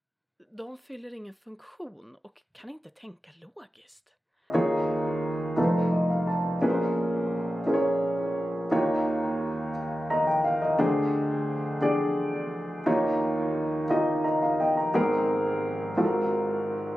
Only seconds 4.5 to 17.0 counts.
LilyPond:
<<
  \new Staff \with { instrumentName = "Upright piano" } { \time 6/8 \key aes \major \tempo 4. = 58 << { r2 ees''16 f''16 a''8 | r2. | r2 <ees'' bes''>16 g''16 f''16 ees''16~ | ees''16 r2 r8. |
r2 <ees'' bes''>16 f''16 <ees'' g''>16 bes''16~ | bes''16 r2 r8. | } \\ { <ees' f' aes' des''>4. <ees' f' a' ces'' c''>4. | <des' aes' bes' ces'' c''>4. <des' aes' bes' c'' des''>4. | <ees' f' g' des''>4. r4. | <d' g' aes' c''>4. <d' g' aes' d''>4. |
<ees' f' g' des''>4. <ees' f' g' ees''>4. | <ces' c' g' aes' bes'>4. <c' f' ges' a' bes'>4. | } >> }
  \new Staff \with { instrumentName = "Upright piano" } { \clef bass \time 6/8 \key aes \major <ees, ees>4. <f,, f,>4. | <bes,, bes,>2. | <ees, ees>2. | <d, d>2. |
<ees, ees>2. | <aes,, aes,>4. <aes,, aes,>4. | }
>>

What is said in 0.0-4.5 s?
De fyller ingen funktion och kan inte tänka logiskt.